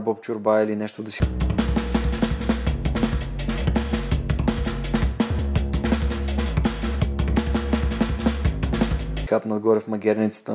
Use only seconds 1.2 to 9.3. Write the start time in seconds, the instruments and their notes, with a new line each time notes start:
1.22 808-style bass B1, kick, closed hi-hat
1.40 kick, closed hi-hat
1.50 kick
1.58 snare, closed hi-hat
1.68 kick
1.76 snare, open hi-hat
1.94 snare, closed hi-hat
2.04 kick
2.12 808-style bass F#1, snare, closed hi-hat
2.22 snare, closed hi-hat
2.30 808-style bass B1, kick
2.40 snare, closed hi-hat
2.49 snare, closed hi-hat
2.67 808-style bass F#1, kick, closed hi-hat
2.85 kick, closed hi-hat
2.95 snare
3.03 snare, closed hi-hat
3.12 kick
3.21 closed hi-hat
3.39 closed hi-hat
3.48 snare
3.57 808-style bass C#2, closed hi-hat
3.67 kick
3.75 snare, open hi-hat
3.93 808-style bass F#1, snare, closed hi-hat
4.03 closed hi-hat
4.11 808-style bass F#1, kick, closed hi-hat
4.29 kick, closed hi-hat
4.39 kick
4.48 snare, closed hi-hat
4.57 kick
4.65 snare, closed hi-hat
4.84 closed hi-hat
4.94 snare
5.02 808-style bass C#2, kick, closed hi-hat
5.20 snare, closed hi-hat
5.30 808-style bass C#2
5.38 808-style bass C#2, closed hi-hat
5.55 808-style bass C#2, kick, closed hi-hat
5.73 kick, closed hi-hat
5.84 snare
5.92 snare, closed hi-hat
6.02 kick
6.10 snare, closed hi-hat
6.28 closed hi-hat
6.38 snare
6.46 808-style bass G#1, closed hi-hat
6.57 kick
6.64 snare, open hi-hat
6.82 808-style bass C#2, snare, closed hi-hat
6.93 closed hi-hat
7.01 808-style bass C#2, kick, closed hi-hat
7.19 kick, closed hi-hat
7.28 kick
7.36 snare, closed hi-hat
7.46 kick
7.54 snare, open hi-hat
7.73 snare, closed hi-hat
7.83 kick
7.91 808-style bass G#1, snare, closed hi-hat
8.01 snare, closed hi-hat
8.09 808-style bass C#2, kick
8.19 snare, closed hi-hat
8.26 snare, closed hi-hat
8.45 808-style bass G#1, kick, closed hi-hat
8.63 kick, closed hi-hat
8.73 snare
8.81 snare, closed hi-hat
8.91 kick
8.99 closed hi-hat
9.17 closed hi-hat